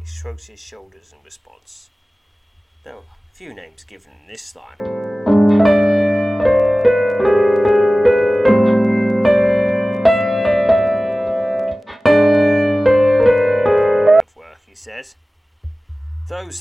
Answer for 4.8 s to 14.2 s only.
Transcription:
Already playing: felt piano A2 G3 C4 A4
5.26 felt piano G#2 G#3 D4
5.59 felt piano E5
5.65 felt piano D5
6.40 felt piano D5
6.45 felt piano C5
6.85 felt piano B4
7.20 felt piano G4
7.25 felt piano G#4
7.65 felt piano G#4
8.05 felt piano B4
8.45 felt piano A2 G3 C4 C5
9.25 felt piano D5
10.05 felt piano E5
10.45 felt piano D5
10.69 felt piano E5
12.06 felt piano G#2 G#3 D4 D5
12.86 felt piano C5
13.20 felt piano A#4
13.26 felt piano B4
13.66 felt piano G#4
14.08 flugelhorn E5

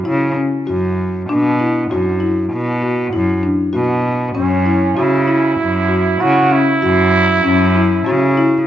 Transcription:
0.05 cello C#3, marimba E4
0.36 marimba C#4
0.67 cello F#2, marimba F#4
1.29 cello B2, marimba D4
1.60 marimba E4
1.91 cello F#2, marimba F#4
2.20 marimba E4
2.53 cello B2
2.82 marimba F#4
3.13 cello F#2, marimba E4
3.43 marimba D4
3.73 cello B2, marimba F#4
4.35 cello F#2, marimba C#4, trumpet C#4
4.66 marimba E4
4.97 cello C#3, trumpet E4, marimba F#4
5.28 marimba E4
5.60 cello F#2
5.88 marimba F#4
6.20 cello C#3, marimba E4, trumpet F#4
6.51 marimba C#4, trumpet E4
6.82 cello F#2, marimba F#4
7.44 cello F#2, marimba C#4
7.76 marimba E4
8.06 cello C#3, marimba F#4
8.37 marimba E4

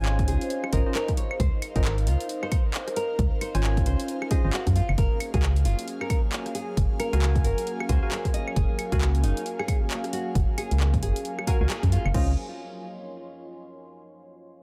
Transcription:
Already playing: fm bass G#1, synth stab C#4 F4 C5 G#5, analog synth pad D#4 G#4 C5 F5, ambient pad C5 D#5 F5
0.05 clap
0.19 kick, closed hi-hat
0.28 fm bass C#2, nylon-string guitar G#4, open hi-hat
0.41 closed hi-hat
0.50 closed hi-hat
0.64 cross-stick, claves
0.73 fm bass G#1, synth stab C#4 F4 C5 D#5, nylon-string guitar A#4, kick, open hi-hat
0.86 synth stab C#4 F4 C5 D#5
0.95 nylon-string guitar A#4, clap, closed hi-hat
1.08 kick, cross-stick, closed hi-hat
1.17 nylon-string guitar C#5, open hi-hat
1.31 claves
1.40 fm bass C#2, analog synth pad A#4, nylon-string guitar C5, kick, closed hi-hat
1.62 open hi-hat, claves
1.76 fm bass G#1, synth stab C#4 F4 C5 D#5, nylon-string guitar A#4, kick, closed hi-hat
1.85 clap
1.98 closed hi-hat
2.07 fm bass C#2, nylon-string guitar F4, open hi-hat
2.21 closed hi-hat
2.29 closed hi-hat
2.43 nylon-string guitar C5, cross-stick, claves
2.52 kick, open hi-hat, claves
2.74 clap, closed hi-hat
2.88 cross-stick, closed hi-hat
2.96 nylon-string guitar A#4, open hi-hat
3.19 fm bass C#2, kick, closed hi-hat
3.41 nylon-string guitar C5, open hi-hat, claves
3.55 fm bass G#1, synth stab C#4 F4 C5 G#5, closed hi-hat
3.64 clap
3.77 kick, closed hi-hat
3.86 fm bass C#2, nylon-string guitar C5, open hi-hat
4.00 closed hi-hat
4.08 closed hi-hat
4.22 cross-stick, claves
4.31 synth stab C#4 F4 C5 D#5, nylon-string guitar G#4, kick, open hi-hat
4.44 fm bass G#1, synth stab C#4 F4 C5 D#5
4.53 nylon-string guitar F#4, clap, closed hi-hat
4.67 fm bass F#2, kick, cross-stick, closed hi-hat
4.75 ambient pad F#3, analog synth pad A#3 C#4 G#4, nylon-string guitar F4, open hi-hat
4.89 fm bass F#1, ambient pad A#4, claves
4.98 fm bass F#1, nylon-string guitar A#4, kick, closed hi-hat
5.05 ambient pad F5
5.13 ambient pad G#5
5.20 open hi-hat, claves
5.34 fm bass C#2, synth stab F#4 A#4 F5 G#5, nylon-string guitar G#4, kick, closed hi-hat
5.43 clap
5.56 closed hi-hat
5.65 fm bass F#1, nylon-string guitar F4, open hi-hat
5.79 closed hi-hat
5.88 closed hi-hat
6.01 nylon-string guitar A#4, cross-stick, claves
6.10 kick, open hi-hat, claves
6.32 clap, closed hi-hat
6.46 cross-stick, closed hi-hat
6.55 nylon-string guitar G#4, open hi-hat
6.77 fm bass F#1, kick, closed hi-hat
7.00 nylon-string guitar A#4, open hi-hat, claves
7.13 fm bass C#2, synth stab F#4 A#4 F5 G#5, closed hi-hat
7.22 clap
7.36 kick, closed hi-hat
7.44 fm bass F#1, nylon-string guitar A#4, open hi-hat
7.58 closed hi-hat
7.67 closed hi-hat
7.80 cross-stick, claves
7.89 fm bass C#2, synth stab F#4 A#4 F5 G#5, nylon-string guitar C5, kick, open hi-hat
8.03 synth stab F#4 A#4 F5 G#5
8.11 nylon-string guitar C5, clap, closed hi-hat
8.25 kick, cross-stick, closed hi-hat
8.34 nylon-string guitar D#5, open hi-hat
8.48 claves
8.56 fm bass F#1, nylon-string guitar G#4, kick, closed hi-hat
8.79 open hi-hat, claves
8.92 fm bass C#2, synth stab F#4 A#4 F5 G#5, nylon-string guitar F#4, kick, closed hi-hat
9.01 clap
9.15 closed hi-hat
9.23 fm bass F#1, nylon-string guitar D#4, open hi-hat
9.37 closed hi-hat
9.46 closed hi-hat
9.59 nylon-string guitar G#4, cross-stick, claves
9.68 kick, open hi-hat, claves
9.91 clap, closed hi-hat
10.04 cross-stick, closed hi-hat
10.13 nylon-string guitar F#4, open hi-hat
10.35 fm bass F#1, kick, closed hi-hat
10.58 nylon-string guitar G#4, open hi-hat, claves
10.71 fm bass C#2, closed hi-hat
10.80 clap
10.94 kick, closed hi-hat
11.02 fm bass F#1, nylon-string guitar G#4, open hi-hat
11.16 closed hi-hat
11.25 closed hi-hat
11.39 cross-stick, claves
11.47 synth stab F#4 A#4 F5 G#5, nylon-string guitar A#4, kick, open hi-hat
11.61 fm bass C#2, synth stab F#4 A#4 F5 G#5
11.70 nylon-string guitar G#4, clap, closed hi-hat
11.83 fm bass F#2, kick, cross-stick, closed hi-hat
11.92 nylon-string guitar F4, open hi-hat
12.05 fm bass F#1, claves
12.14 fm bass C#2, analog synth pad C4 D#4 F4 G#4, synth stab C#4 F4 C5 D#5, nylon-string guitar F4, ambient pad F4, kick, crash
12.23 ambient pad C#5
12.30 ambient pad D#5
12.35 ambient pad C6

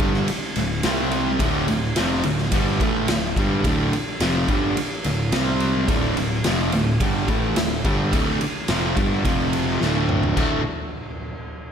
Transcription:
0.00 picked electric bass G1, distorted electric guitar G2 D3 G3, ride
0.14 snare
0.28 muted distorted electric guitar stroke, muted picked electric bass stroke, ride
0.56 picked electric bass D1, distorted electric guitar D2 A2, ride
0.83 picked electric bass C2, distorted electric guitar C3 G3 C4, snare, ride
1.11 ride
1.40 picked electric bass D1, distorted electric guitar D2 A2 D3, kick, ride
1.68 picked electric bass D1, distorted electric guitar D2 A2, ride
1.96 picked electric bass F1, distorted electric guitar F2 C3 F3, snare, ride
2.23 picked electric bass D1, distorted electric guitar D2 A2, ride
2.38 snare
2.52 picked electric bass G1, distorted electric guitar G2 D3 G3, kick, ride
2.80 picked electric bass A1, distorted electric guitar A2 E3 A3, kick, ride
3.08 picked electric bass D1, distorted electric guitar D2 A2, snare, ride
3.36 picked electric bass G1, distorted electric guitar G2 D3 G3, kick, ride
3.64 picked electric bass D1, distorted electric guitar D2 A2 D3, kick, ride
3.93 muted picked electric bass stroke, muted distorted electric guitar stroke, ride
4.20 picked electric bass F1, distorted electric guitar F2 C3 F3, snare, ride
4.48 picked electric bass G1, distorted electric guitar G2 D3 G3, kick, ride
4.77 muted picked electric bass stroke, muted distorted electric guitar stroke, ride
5.04 picked electric bass D1, distorted electric guitar D2 A2, ride
5.32 picked electric bass C2, distorted electric guitar C3 G3 C4, snare, ride
5.60 ride
5.88 picked electric bass D1, distorted electric guitar D2 A2 D3, kick, ride
6.16 picked electric bass D1, distorted electric guitar D2 A2, ride
6.44 picked electric bass F1, distorted electric guitar F2 C3 F3, snare, ride
6.72 picked electric bass D1, distorted electric guitar D2 A2, ride
7.00 picked electric bass G1, distorted electric guitar G2 D3 G3, kick, ride
7.28 picked electric bass A1, distorted electric guitar A2 E3 A3, kick, ride
7.56 picked electric bass D1, distorted electric guitar D2 A2, snare, ride
7.85 picked electric bass G1, distorted electric guitar G2 D3 G3, kick, ride
8.13 picked electric bass D1, distorted electric guitar D2 A2 D3, kick, ride
8.41 muted picked electric bass stroke, muted distorted electric guitar stroke, ride
8.68 picked electric bass F1, distorted electric guitar F2 C3 F3, snare, ride
8.97 picked electric bass G1, distorted electric guitar G2 D3 G3, kick, ride
9.25 picked electric bass F1, distorted electric guitar F2 C3 F3, kick, ride
9.53 ride
9.81 picked electric bass D1, distorted electric guitar D2 A2 D3, snare
10.09 mid tom
10.23 floor tom
10.37 picked electric bass D1, distorted electric guitar D2 A2 D3 A3 F#4, kick, crash

